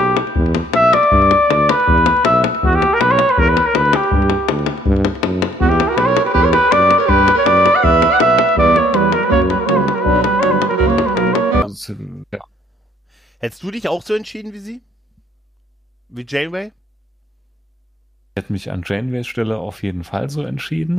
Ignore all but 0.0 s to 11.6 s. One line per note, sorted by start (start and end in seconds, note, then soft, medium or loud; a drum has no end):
0.00 0.19 B1 medium
0.00 0.18 G4 medium
0.17 davul high medium
0.27 davul high soft
0.35 0.57 E2 loud
0.35 davul low medium
0.46 davul high soft
0.55 davul high medium
0.73 0.95 B1 medium
0.73 0.95 E5 loud
0.73 davul high medium
0.93 1.72 D5 medium
0.93 davul high medium
1.03 davul high soft
1.12 1.32 G2 loud
1.12 davul low medium
1.22 davul high soft
1.31 davul high medium
1.50 1.70 D2 medium
1.50 davul high medium
1.69 2.25 B4 medium
1.69 davul high medium
1.80 davul high soft
1.87 2.08 E2 loud
1.87 davul low loud
1.98 davul high soft
2.06 davul high medium
2.17 davul high soft
2.25 2.45 B1 medium
2.25 2.42 E5 medium
2.25 davul high medium
2.44 davul high medium
2.55 davul high soft
2.63 2.83 E2 medium
2.63 2.77 F#4 medium
2.63 davul low loud
2.73 2.95 G4 medium
2.73 davul high soft
2.82 davul high medium
2.94 3.02 A#4 medium
3.00 3.20 B1 medium
3.00 3.13 B4 medium
3.00 davul high medium
3.11 3.32 C#5 medium
3.11 davul high soft
3.19 davul high medium
3.29 3.41 B4 medium
3.29 davul high soft
3.38 3.58 E2 loud
3.38 3.50 A#4 medium
3.38 davul low loud
3.47 3.68 B4 medium
3.47 davul high soft
3.57 davul high medium
3.67 3.78 A#4 medium
3.74 3.95 D2 medium
3.74 3.97 B4 medium
3.74 davul high medium
3.85 davul high soft
3.93 4.50 G4 medium
3.93 davul high medium
4.03 davul high soft
4.11 4.33 G2 loud
4.11 davul low loud
4.22 davul high soft
4.30 davul high medium
4.49 4.69 D2 medium
4.49 davul high medium
4.59 davul high soft
4.66 davul high medium
4.77 davul high soft
4.86 5.07 G2 loud
4.86 davul low loud
4.96 davul high soft
5.05 davul high medium
5.15 davul high soft
5.23 5.44 F#2 medium
5.23 davul high medium
5.42 davul high medium
5.53 davul high soft
5.60 5.81 E2 loud
5.60 5.71 B3 medium
5.60 5.71 F#4 medium
5.60 davul low loud
5.69 5.92 E4 medium
5.69 5.89 G4 medium
5.69 davul high soft
5.80 davul high medium
5.88 5.98 F#4 medium
5.88 5.98 A#4 medium
5.96 6.18 B1 medium
5.96 6.09 G4 medium
5.96 6.07 B4 medium
5.96 davul high medium
6.06 6.24 A#4 medium
6.06 6.25 C#5 medium
6.06 davul high soft
6.17 davul high medium
6.24 6.33 G4 medium
6.24 6.33 B4 medium
6.24 davul high soft
6.33 6.55 E2 loud
6.33 6.44 G4 loud
6.33 6.46 B4 medium
6.33 davul low medium
6.43 6.51 A#4 medium
6.43 6.53 C#5 medium
6.43 davul high soft
6.51 6.70 G4 medium
6.51 6.73 B4 loud
6.51 davul high medium
6.69 6.92 F#2 medium
6.69 6.97 B4 medium
6.69 6.98 D5 loud
6.69 davul high medium
6.82 davul high soft
6.91 davul high medium
6.98 7.07 A#4 medium
6.98 7.10 C#5 medium
6.98 davul high soft
7.05 7.29 G2 loud
7.05 7.34 G4 loud
7.05 7.37 B4 loud
7.05 davul low medium
7.18 davul high soft
7.28 davul high medium
7.34 7.45 A#4 medium
7.34 7.47 C#5 medium
7.44 7.66 F#2 medium
7.44 7.73 B4 medium
7.44 7.77 D5 loud
7.44 davul high medium
7.57 davul high soft
7.66 davul high medium
7.72 7.82 D5 medium
7.72 7.85 F#5 medium
7.72 davul high soft
7.81 8.03 E2 loud
7.81 8.12 B4 loud
7.81 8.14 E5 loud
7.81 davul low medium
7.94 davul high soft
8.02 davul high medium
8.10 8.19 D5 medium
8.10 8.21 F#5 medium
8.10 davul high soft
8.19 8.41 B1 medium
8.19 8.54 B4 medium
8.19 8.55 E5 medium
8.19 davul high medium
8.30 davul high soft
8.38 davul high medium
8.49 davul high soft
8.56 8.77 E2 loud
8.56 8.71 G3 medium
8.56 8.72 B3 medium
8.56 8.77 B3 medium
8.56 8.79 D5 loud
8.56 davul low medium
8.67 davul high soft
8.75 8.95 A#3 medium
8.75 8.97 C#5 medium
8.75 davul high medium
8.93 9.14 E2 medium
8.93 9.08 G3 medium
8.93 9.13 G3 medium
8.93 9.09 B3 medium
8.93 9.15 B4 medium
8.93 davul high medium
9.11 9.23 F#3 medium
9.11 9.26 A#4 medium
9.11 davul high medium
9.21 9.29 G3 medium
9.21 9.31 B4 medium
9.21 davul high soft
9.29 9.52 F#2 loud
9.29 9.45 F#3 medium
9.29 9.38 A#3 medium
9.29 9.45 A#3 medium
9.29 9.40 C#5 medium
9.29 davul low medium
9.42 davul high soft
9.49 9.61 G3 medium
9.49 9.62 B4 medium
9.49 davul high medium
9.59 9.68 F#3 medium
9.59 9.68 A#4 medium
9.66 9.89 C#2 medium
9.66 9.82 F#3 medium
9.66 9.79 A#3 medium
9.66 9.82 A#3 medium
9.66 9.78 C#5 medium
9.66 davul high medium
9.76 9.98 G3 medium
9.76 9.96 B4 medium
9.88 davul high medium
9.95 10.06 F#3 medium
9.95 10.02 A#4 medium
9.95 davul high soft
10.01 10.19 F#3 medium
10.01 10.19 D4 medium
10.01 10.22 B4 medium
10.05 10.26 B1 medium
10.05 10.24 F#3 medium
10.05 davul low medium
10.16 davul high soft
10.22 10.43 G3 medium
10.22 10.41 B4 medium
10.22 davul high medium
10.40 10.63 G1 medium
10.40 10.53 F#3 medium
10.40 10.57 F#3 medium
10.40 10.56 D4 medium
10.40 10.53 C#5 medium
10.40 davul high medium
10.51 10.69 G3 medium
10.51 10.68 B4 medium
10.62 davul high medium
10.69 10.77 F#3 medium
10.69 10.76 A#4 medium
10.69 davul high soft
10.77 11.00 F#1 medium
10.77 10.88 F#3 medium
10.77 10.94 F#3 medium
10.77 10.94 A#3 medium
10.77 10.89 A#4 medium
10.77 davul low medium
10.87 11.08 A#3 medium
10.87 11.08 C#5 medium
10.87 davul high soft
10.98 davul high medium
11.06 11.16 G3 medium
11.06 11.17 B4 medium
11.06 davul high soft
11.15 11.37 B1 medium
11.15 11.35 F#3 medium
11.15 11.30 F#3 medium
11.15 11.31 A#3 medium
11.15 11.35 A#4 medium
11.15 davul high medium
11.27 davul high soft
11.33 11.50 A#3 medium
11.33 11.52 C#5 medium
11.33 davul high medium
11.51 11.62 E1 medium
11.51 11.62 G3 medium
11.51 11.62 B3 medium
11.51 11.62 D5 medium
11.51 davul low medium